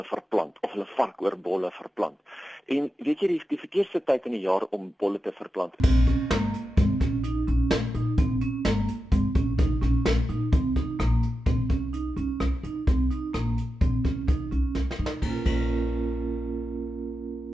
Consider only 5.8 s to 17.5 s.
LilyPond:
<<
  \new Staff \with { instrumentName = "Vibraphone" } { \time 5/4 \key bes \minor \tempo 4 = 128 c'8 des'8 bes4 c'8 des'8 ees'8 des'4 ees'8 | c'8 des'8 bes4 c'8 des'8 ees'8 des'4 ees'8 | c'8 ees'8 bes4 c'8 des'8 ees'8 des'4 ees'8 | c'8 ees'8 bes4 c'8 des'8 ees'8 des'4 ees'8 |
<bes des' f' bes'>8 <bes des' f' bes'>1~ <bes des' f' bes'>8 | }
  \new Staff \with { instrumentName = "Upright bass" } { \clef bass \time 5/4 \key bes \minor bes,,8 r8 aes,,8 r8 aes,,16 r16 bes,,4 bes,,16 r16 bes,,16 r16 bes,16 r16 | bes,,8 r8 aes,,8 r8 aes,,16 r16 bes,,4 bes,,16 r16 bes,,16 r16 bes,16 r16 | c,8 r8 bes,,8 r8 bes,,16 r16 c,4 c,16 r16 c,16 r16 c16 r16 | c,8 r8 bes,,8 r8 bes,,16 r16 c,4 c,16 r16 c,16 r16 c16 r16 |
bes,,8 bes,,1~ bes,,8 | }
  \new DrumStaff \with { instrumentName = "Drums" } \drummode { \time 5/4 <cymc bd>8 <hh bd>8 <hh sn>8 hh8 <hh bd>8 <hh bd sn>8 hh8 hh8 <hh sn>8 hh8 | <hh bd>8 hh8 <hh sn>8 hh8 <hh bd>8 <hh bd>8 <hh bd>8 <hh sn>8 <hh sn>8 hh8 | <hh bd>8 <hh bd>8 <hh ss>8 hh8 <hh bd>8 <hh bd>8 hh8 hh8 <hh ss>8 hh8 | <hh bd>8 hh8 <hh ss>8 hh8 <hh bd>8 <hh bd>8 <hh bd>8 hh8 \tuplet 3/2 { sn8 sn8 sn8 } |
<bd cymr>8 <bd cymr>8 r4 r4 r4 r4 | }
>>